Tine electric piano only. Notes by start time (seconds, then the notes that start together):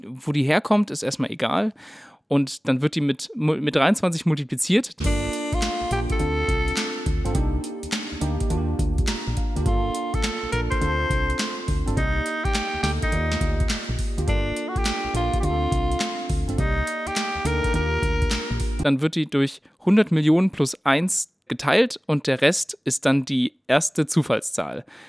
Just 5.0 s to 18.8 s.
5.04 A#3 D4 F4 A4
5.91 A#3 D4 F4 G4
6.19 C4 D4 F4 A4
7.24 C4 D4 F4 A4
7.34 A#3 D4 D#4 G4
8.21 A#3 D4 D#4 G4
8.50 A#3 D4 F4 F#4
8.58 G4
9.08 A#5
9.37 F5
9.55 A#3 D4 F4 G4
9.66 A#3 D4 F4 A4
10.52 A#3 D4 F4 A4
10.81 C4 D4 F4 A4
11.86 C4 D4 F4 A4
11.96 A#3 D#4 G4 D5
12.83 A#3 D4 D#4 A4
13.12 A#3 F4 G4 D5
14.17 A#3 D4 F4 G4
14.27 A#3 D4 F4 A4
15.13 A#3 D4 F4 G4
15.43 C4 D4 F4 G4
15.51 A4
16.48 C4 D4 F4 A4
16.58 A#3 D#4 G4 D5
17.44 A#3 D4 D#4 A4
17.74 A#3 D4 F4 G4
18.79 A#3 D4 F4 G4